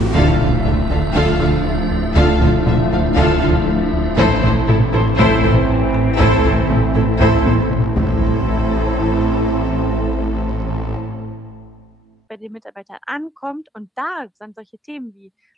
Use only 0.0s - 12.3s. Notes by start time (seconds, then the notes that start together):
Already playing: A1 A3 C4 A4 E5, riser
0.13 D1 D2 D3 F3 A3 D4 E4 F4 A4 E5 F5, taiko, impact
0.39 D2 D3 A3 F4 A4 F5, taiko low-mid
0.65 D2 D3 D4 F4 E5, taiko low-mid
0.89 D2 D3 D4 F4 A4 F5
1.14 D2 D3 F4 A4 F5, taiko
1.39 D2 D3 D4 F4 A4 F5, taiko low-mid
1.65 D2
1.91 D2
2.15 D2 D3 F4 A4 F5, taiko
2.40 D2 D3 A3 F4 A4 F5, taiko low-mid
2.66 D2 D3 D4 F4 E5, taiko low-mid
2.90 D2 D3 D4 F4 A4 F5
3.16 D2 D3 F4 A4 F5, taiko
3.41 D2 D3 D4 F4 A4 F5, taiko low-mid
3.67 D2
3.93 D2
4.17 A1 A2 E3 A3 C4 E4 A4 C5 E5, taiko
4.42 A1 A2 A3 E4 A4 C5, taiko low-mid
4.68 A1 A2 E4 A4, taiko low-mid
4.93 A1 A2 E4 A4 C5, taiko rim
5.18 A1 A2 A3 E4 A4 C5, taiko
5.43 A1 A2 E4 A4 C5, taiko low-mid
5.69 A2
5.94 A2, taiko rim
6.18 A1 A2 A3 E4 A4 C5, taiko
6.43 A1 A2 A3 E4 A4 C5, taiko low-mid
6.69 A1 A2 E4 A4, taiko low-mid
6.94 A1 A2 E4 A4 C5, taiko rim
7.20 A1 A2 A3 E4 A4 C5, taiko
7.45 A1 A2 E4 A4 C5, taiko high
7.70 A2, taiko low-mid
7.95 A1 A2 E3 A3 C4 E4 A4 C5 E5, taiko, impact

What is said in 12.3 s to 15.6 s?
bei den Mitarbeitern ankommt und da sind solche Themen wie,